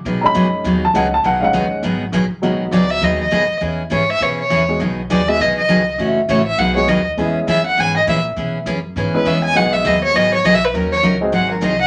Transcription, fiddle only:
X:1
M:4/4
L:1/8
Q:"Swing" 1/4=202
K:B
V:1 name="Fiddle"
z8 | z8 | z2 =d e ^d d3 | z2 c e c c3 |
z2 =d e ^d d3 | z2 c e f c d z | z2 e f g d e z | z4 z B e g |
f e d c d c (3d e B | A c z2 f A d f |]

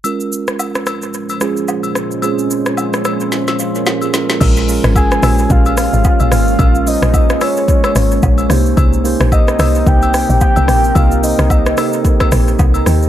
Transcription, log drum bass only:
X:1
M:4/4
L:1/16
Q:"Swing 16ths" 1/4=110
K:Bbdor
V:1 name="Log drum bass" clef=bass
z16 | z16 | B,,,3 A,,,3 B,,,2 B,,,3 A,,, z B,,, A,,,2 | B,,,3 B,,,3 z4 A,,,2 B,,,2 C,,2 |
C,,3 B,,,3 C,,2 C,,3 B,,, z C,, B,,,2 | C,,3 C,,3 z4 B,,,2 C,,2 E,,2 |]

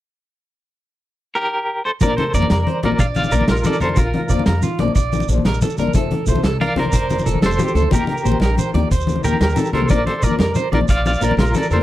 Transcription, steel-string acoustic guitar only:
X:1
M:12/8
L:1/8
Q:3/8=122
K:Bb
V:1 name="Steel-string acoustic guitar"
z12 | [F,B,DF] z [F,B,DF] z2 [F,B,F] z2 [B,DF] z2 [F,DF] | z2 [F,B,DF] z2 [F,B,DF] z2 [F,B,DF] z2 [B,DF] | [A,CF] z [A,CF] z2 [CF] z2 [CF] z2 [A,F] |
[E,B,EG] z [E,B,EG] z2 [E,B,EG] z2 [E,B,EG] z2 [E,B,EG] | [F,B,DF] z [F,B,DF] z2 [F,B,DF] z2 [F,B,DF] z2 [F,B,DF] |]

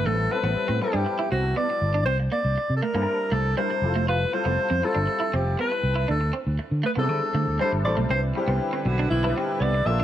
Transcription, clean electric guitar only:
X:1
M:4/4
L:1/16
Q:1/4=119
K:Clyd
V:1 name="Clean electric guitar"
A, z2 B, z C z D z E C z B, z2 D | C z _B, z3 A, B, z2 A, z G, z2 A, | =F z2 B, z C z D z E C z B, z2 E | D z C z3 A, B, z2 A, z G, z2 A, |
C z2 B, z C z D z E C z B, z2 D |]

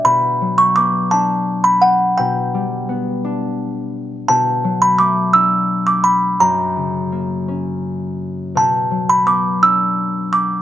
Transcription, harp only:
X:1
M:6/8
L:1/8
Q:3/8=57
K:Bm
V:1 name="Harp" clef=bass
B,, F, B, D3 | B,, G, B, D3 | B,, F, A, D3 | F,, C, ^A, C3 |
B,, F, B, D3 |]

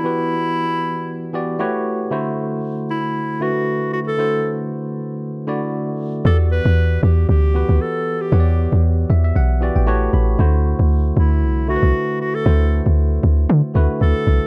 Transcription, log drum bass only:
X:1
M:4/4
L:1/16
Q:"Swing 16ths" 1/4=116
K:Dmix
V:1 name="Log drum bass" clef=bass
z16 | z16 | z16 | E,,3 E,,3 E,,2 D,,3 D,, z4 |
E,,3 E,,3 E,,2 B,,,3 A,,,3 A,,,2 | D,,3 D,,3 D,,2 C,,3 C,, z4 | D,,3 D,,3 D,,2 D, z D,, z D,, z C,, z |]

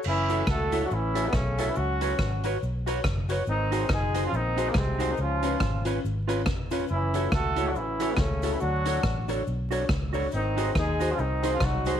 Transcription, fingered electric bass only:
X:1
M:4/4
L:1/8
Q:"Swing" 1/4=140
K:F#m
V:1 name="Fingered electric bass" clef=bass
F,,,2 C,,2 A,,,2 B,,,2 | C,,2 G,,,2 B,,,2 F,,,2 | G,,,2 F,,,2 ^A,,,2 ^B,,,2 | C,,2 G,,,2 G,,,2 ^E,,,2 |
F,,,2 C,,2 A,,,2 C,,2 | D,,2 A,,,2 B,,,2 C,,2 | G,,,2 ^D,,2 ^B,,,2 B,,,2 |]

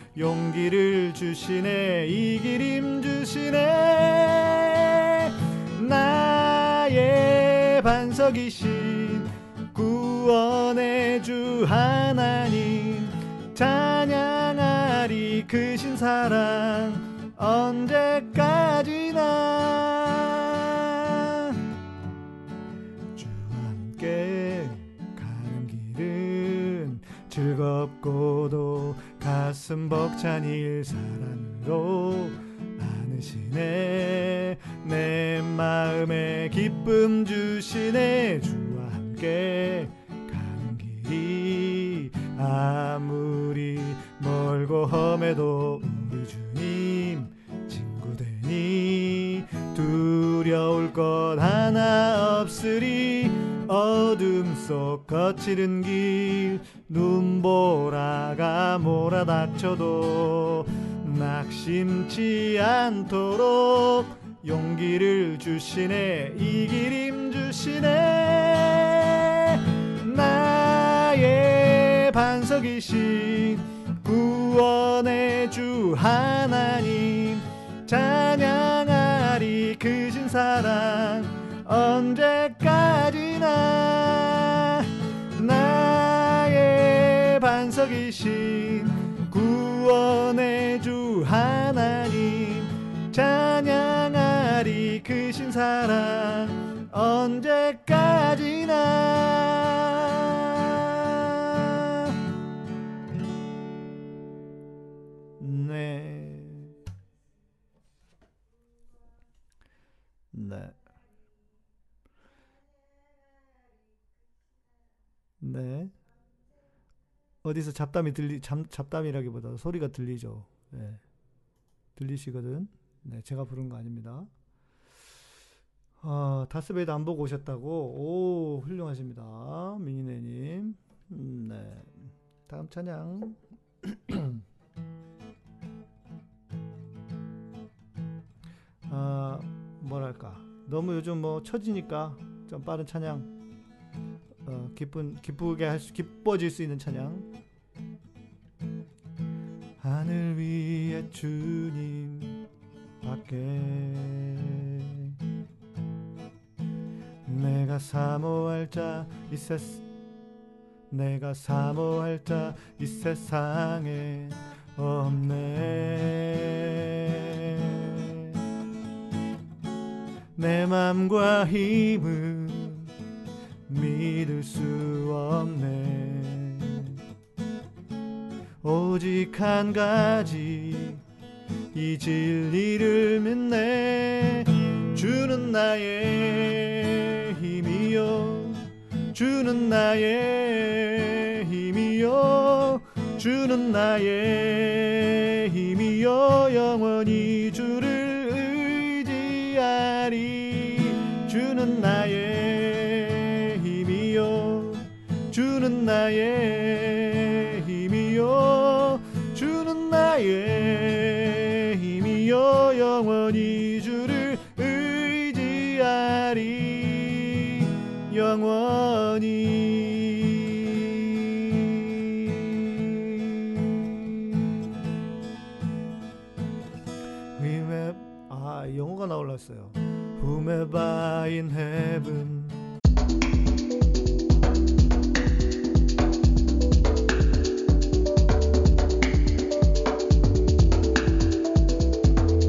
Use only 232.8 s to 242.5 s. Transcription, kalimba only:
X:1
M:4/4
L:1/16
Q:"Swing 16ths" 1/4=124
K:Bm
V:1 name="Kalimba"
B, z E z B, z D B z F z E B, z E z | B, z D B z F z E B, z E z B, z D B | z A z F D z F z D z F d z A z F | D z F z D z F d z A z F D z F z |
E z A z E z G e z B z A E z A z |]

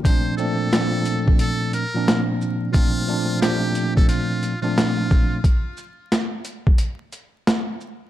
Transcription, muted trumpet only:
X:1
M:4/4
L:1/16
Q:"Swing 16ths" 1/4=89
K:Bb
V:1 name="Muted trumpet"
c2 A6 A2 B3 z3 | F4 G3 A F3 F4- F | z16 |]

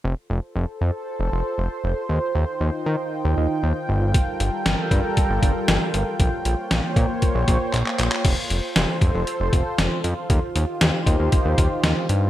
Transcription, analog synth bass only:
X:1
M:4/4
L:1/16
Q:1/4=117
K:Fmix
V:1 name="Analog synth bass" clef=bass
F,,, z F,,, z F,,, z F,, z2 F,,, F,,, z F,,, z F,,, z | E,, z E,, z E,, z E, z2 E,, E,, z E,, z G,,,2- | G,,, z G,,, z G,,, z G,, z2 G,,, G,,, z G,,, z G,,, z | B,,, z B,,, z B,,, z B,, z2 B,,, B,,, z B,,, z B,,, z |
F,,, z F,,, z F,,, z F,,, F,,, z F,,, F,,, z F,,, z F,, z | E,, z E,, z E,, z E,, E,, z E,, E,, z E,, z G,,2 |]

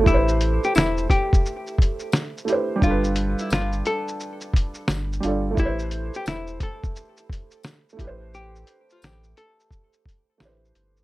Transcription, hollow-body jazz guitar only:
X:1
M:4/4
L:1/16
Q:"Swing 16ths" 1/4=87
K:Am
V:1 name="Hollow-body jazz guitar"
E3 G E2 G8- G2 | F3 E F2 A8- A2 | E3 G E2 A8- A2 | G3 F G2 A8- A2 |]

